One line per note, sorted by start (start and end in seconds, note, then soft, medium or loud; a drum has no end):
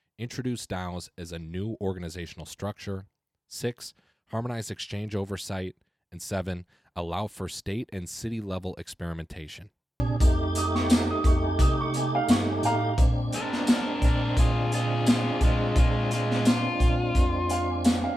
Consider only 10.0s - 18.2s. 10.00 10.16 A#2 medium
10.00 10.16 C3 medium
10.00 10.16 D4 medium
10.00 10.16 G#4 medium
10.20 11.10 F2 medium
10.20 12.94 A3 medium
10.20 12.94 D#4 medium
10.20 12.94 G4 medium
10.20 kick loud
10.20 closed hi-hat medium
10.55 10.73 D#6 loud
10.55 closed hi-hat medium
10.75 10.89 C#6 medium
10.75 snare soft
10.90 snare loud
10.90 closed hi-hat medium
10.90 tambourine loud
11.10 11.24 D#6 loud
11.24 11.54 F2 medium
11.24 11.43 C#6 medium
11.24 kick medium
11.24 closed hi-hat medium
11.45 11.59 G#5 medium
11.59 12.19 C3 loud
11.59 11.77 D#6 medium
11.59 kick medium
11.59 closed hi-hat medium
11.81 11.94 C#6 medium
11.94 12.12 G#5 loud
11.94 closed hi-hat medium
12.15 12.29 F5 loud
12.28 12.60 G2 loud
12.28 12.47 C#6 medium
12.28 snare loud
12.28 closed hi-hat medium
12.28 tambourine loud
12.49 12.63 G#5 medium
12.62 12.94 A2 medium
12.62 12.97 F5 loud
12.62 12.98 A#5 loud
12.62 closed hi-hat medium
12.98 13.28 A#2 medium
12.98 18.16 G#3 medium
12.98 18.16 C4 medium
12.98 18.16 D4 medium
12.98 kick loud
12.98 closed hi-hat medium
13.33 13.68 D4 medium
13.33 13.68 A#4 medium
13.33 closed hi-hat medium
13.52 snare soft
13.67 14.01 D4 medium
13.67 14.03 A#4 medium
13.67 snare loud
13.67 closed hi-hat medium
13.67 tambourine loud
14.02 14.32 A#2 medium
14.02 14.36 D4 medium
14.02 14.37 A#4 medium
14.02 kick medium
14.02 closed hi-hat medium
14.37 15.27 A#2 loud
14.37 14.70 F4 medium
14.37 14.72 G#4 medium
14.37 kick medium
14.37 closed hi-hat medium
14.72 15.05 F4 medium
14.72 15.07 G#4 medium
14.72 closed hi-hat medium
15.06 15.40 F4 medium
15.06 15.41 G#4 medium
15.06 snare loud
15.06 closed hi-hat medium
15.06 tambourine loud
15.41 15.71 A#2 medium
15.41 15.75 G#3 medium
15.41 15.76 F4 medium
15.41 kick medium
15.41 closed hi-hat medium
15.76 16.66 A#2 medium
15.76 16.09 G#3 medium
15.76 16.11 F4 medium
15.76 kick loud
15.76 closed hi-hat medium
16.11 16.44 G#3 medium
16.11 16.46 F4 medium
16.11 closed hi-hat medium
16.31 snare soft
16.45 17.81 F4 medium
16.45 snare loud
16.45 closed hi-hat medium
16.45 tambourine medium
16.80 17.10 A#2 medium
16.80 kick medium
16.80 closed hi-hat medium
17.15 18.05 F2 medium
17.15 kick medium
17.15 closed hi-hat medium
17.46 17.50 E5 medium
17.46 closed hi-hat medium
17.51 17.67 F5 loud
17.69 17.84 G#5 medium
17.84 18.02 F5 medium
17.84 snare loud
17.84 closed hi-hat medium
17.84 tambourine loud
18.00 18.03 E5 medium
18.00 18.16 F5 medium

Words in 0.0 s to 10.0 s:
introduce DAOs as a new organizational structure. Six, harmonize exchange oversight. And seven, allow for state and city level experimentation.